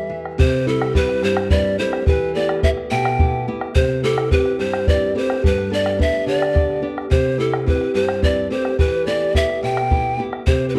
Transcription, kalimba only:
0.00 0.18 B4 medium
0.39 0.65 G4 medium
0.67 0.95 E4 medium
0.96 1.22 G4 medium
1.24 1.52 G4 medium
1.52 1.80 B4 medium
1.80 2.08 A4 medium
2.08 2.36 G4 medium
2.36 2.62 A4 medium
2.64 2.76 B4 medium
2.92 3.51 E5 medium
3.76 4.02 G4 medium
4.05 4.31 E4 medium
4.32 4.59 G4 medium
4.60 4.86 G4 medium
4.88 5.16 B4 medium
5.16 5.42 A4 medium
5.43 5.69 G4 medium
5.70 5.97 A4 medium
6.00 6.26 B4 medium
6.28 6.87 G4 medium
7.12 7.38 G4 medium
7.41 7.68 E4 medium
7.68 7.94 G4 medium
7.97 8.24 G4 medium
8.24 8.50 B4 medium
8.52 8.78 A4 medium
8.79 9.07 G4 medium
9.08 9.36 A4 medium
9.36 9.62 B4 medium
9.64 10.23 E5 medium
10.48 10.67 G4 medium
10.69 10.75 G4 soft

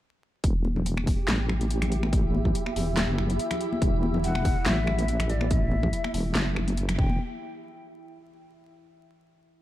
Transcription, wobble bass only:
0.44 1.17 E1 loud
1.28 2.54 A1 medium
2.76 3.07 E1 medium
3.08 3.38 F#1 medium
3.82 4.55 E1 loud
4.66 5.92 A1 medium
6.14 6.35 E1 medium
6.35 6.98 F#1 medium
6.99 7.18 E1 loud

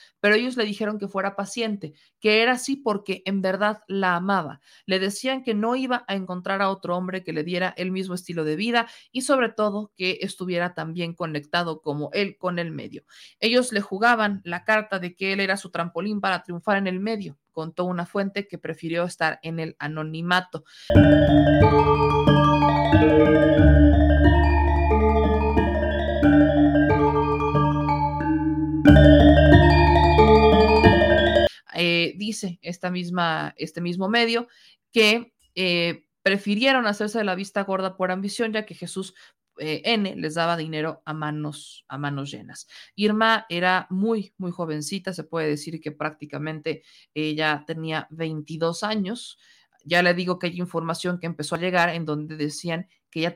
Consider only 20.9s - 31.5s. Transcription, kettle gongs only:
20.90 22.26 D2 loud
20.96 22.90 D4 medium
22.28 24.22 D3 medium
22.93 23.01 D#4 soft
23.58 25.53 D4 medium
23.63 27.53 D2 loud
24.25 24.33 D#4 soft
25.57 25.65 D#4 soft
26.22 28.17 D4 medium
26.88 26.96 D#4 soft
27.54 29.49 D3 medium
28.21 28.29 D#4 soft
28.85 30.81 D4 medium
28.90 31.47 D2 medium
29.52 29.60 D#4 soft
30.84 30.92 D#4 soft

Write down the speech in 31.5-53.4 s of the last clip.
Eh, dice esta misma, este mismo medio que eh, prefirieron hacerse de la vista gorda por ambición, ya que Jesús eh, N les daba dinero a manos, a manos llenas. Irma era muy, muy jovencita, se puede decir que prácticamente ella tenía 22 años. Ya le digo que hay información que empezó a llegar en donde decían que ella